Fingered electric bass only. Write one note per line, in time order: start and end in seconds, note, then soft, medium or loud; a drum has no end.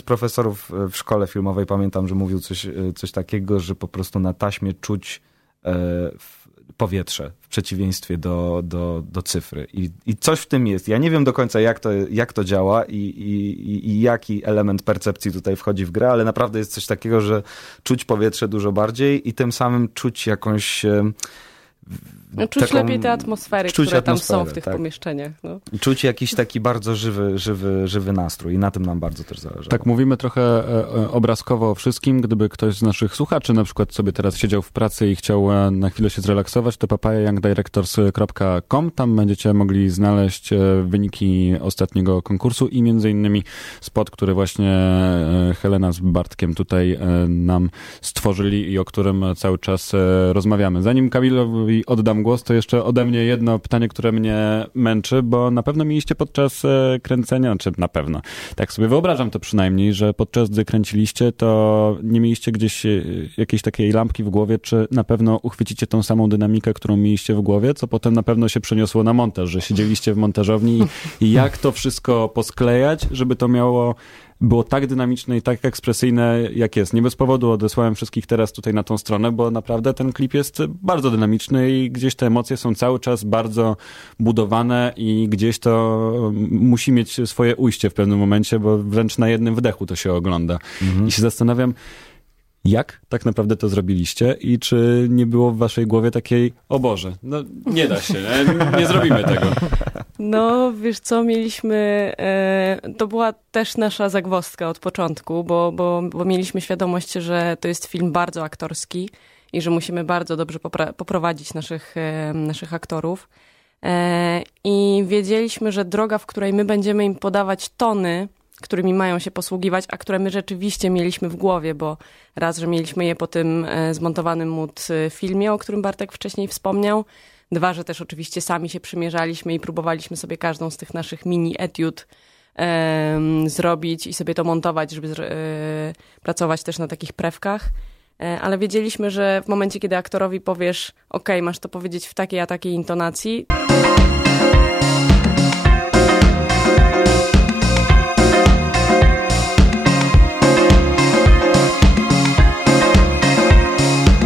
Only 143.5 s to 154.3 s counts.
143.69 143.80 C#3 medium
143.84 muted fingered electric bass stroke soft
143.97 144.18 C#2 medium
144.25 144.36 C#3 medium
144.53 144.64 C#2 medium
144.68 muted fingered electric bass stroke soft
144.81 145.11 C#3 medium
145.09 145.30 C#2 medium
145.37 145.48 C#3 medium
145.65 145.76 D#2 medium
145.93 146.04 A#1 medium
146.08 muted fingered electric bass stroke soft
146.22 146.42 D#2 medium
146.49 146.60 A#1 medium
146.78 146.88 D#2 medium
147.06 147.16 A#1 medium
147.20 muted fingered electric bass stroke soft
147.34 147.45 D#2 medium
147.61 147.82 A#1 medium
147.90 148.01 D#2 loud
148.17 148.28 A#1 medium
148.46 148.67 D#2 medium
148.74 148.85 A#1 medium
149.02 149.13 D#2 medium
149.30 149.41 A#1 loud
149.45 muted fingered electric bass stroke soft
149.58 149.69 D#2 medium
149.86 150.07 C#3 loud
150.14 150.25 C#2 medium
150.42 150.53 C#3 medium
150.57 muted fingered electric bass stroke soft
150.70 150.91 C#2 medium
150.98 151.09 C#3 medium
151.26 151.37 C#2 medium
151.54 151.65 C#3 loud
151.69 muted fingered electric bass stroke soft
151.82 151.93 C#2 medium
152.10 152.31 C#3 loud
152.38 152.49 C#2 medium
152.67 152.77 C#3 medium
152.82 muted fingered electric bass stroke soft
152.94 153.15 C#2 medium
153.22 153.33 C#3 medium
153.51 153.61 C#2 medium
153.66 muted fingered electric bass stroke soft
153.79 154.08 C#3 loud
154.07 154.26 C#2 medium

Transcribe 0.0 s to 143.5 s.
z profesorów w szkole filmowej, pamiętam, że mówił coś, coś takiego, że po prostu na taśmie czuć powietrze w przeciwieństwie do, do, do cyfry. I, I coś w tym jest. Ja nie wiem do końca, jak to, jak to działa i, i, i jaki element percepcji tutaj wchodzi w grę, ale naprawdę jest coś takiego, że czuć powietrze dużo bardziej i tym samym czuć jakąś no, czuć taką, lepiej te atmosfery, czuć które tam są w tych tak. pomieszczeniach. No. Czuć jakiś taki bardzo żywy, żywy, żywy nastrój i na tym nam bardzo też zależy. Tak, mówimy trochę e, e, obrazkowo o wszystkim. Gdyby ktoś z naszych słuchaczy na przykład sobie teraz siedział w pracy i chciał e, na chwilę się zrelaksować, to papayayoungdirectors.com. Tam będziecie mogli znaleźć wyniki ostatniego konkursu i między innymi spot, który właśnie Helena z Bartkiem tutaj nam stworzyli i o którym cały czas rozmawiamy. Zanim Kamilowi Oddam głos, to jeszcze ode mnie jedno pytanie, które mnie męczy, bo na pewno mieliście podczas e, kręcenia, czy na pewno, tak sobie wyobrażam to przynajmniej, że podczas gdy kręciliście, to nie mieliście gdzieś e, jakiejś takiej lampki w głowie, czy na pewno uchwycicie tą samą dynamikę, którą mieliście w głowie, co potem na pewno się przeniosło na montaż, że siedzieliście w montażowni i jak to wszystko posklejać, żeby to miało było tak dynamiczne i tak ekspresyjne, jak jest. Nie bez powodu odesłałem wszystkich teraz tutaj na tą stronę, bo naprawdę ten klip jest bardzo dynamiczny i gdzieś te emocje są cały czas bardzo budowane i gdzieś to musi mieć swoje ujście w pewnym momencie, bo wręcz na jednym wdechu to się ogląda. Mhm. I się zastanawiam, jak tak naprawdę to zrobiliście i czy nie było w waszej głowie takiej, o Boże, no nie da się, nie, nie zrobimy tego. No, wiesz co, mieliśmy, e, to była też nasza zagwozdka od początku, bo, bo, bo mieliśmy świadomość, że to jest film bardzo aktorski i że musimy bardzo dobrze poprowadzić naszych, e, naszych aktorów. E, I wiedzieliśmy, że droga, w której my będziemy im podawać tony, którymi mają się posługiwać, a które my rzeczywiście mieliśmy w głowie, bo raz, że mieliśmy je po tym zmontowanym e, filmie, o którym Bartek wcześniej wspomniał, dwa, że też oczywiście sami się przymierzaliśmy i próbowaliśmy sobie każdą z tych naszych mini etiud um, zrobić i sobie to montować, żeby y, pracować też na takich prewkach. E, ale wiedzieliśmy, że w momencie, kiedy aktorowi powiesz, ok, masz to powiedzieć w takiej a takiej intonacji,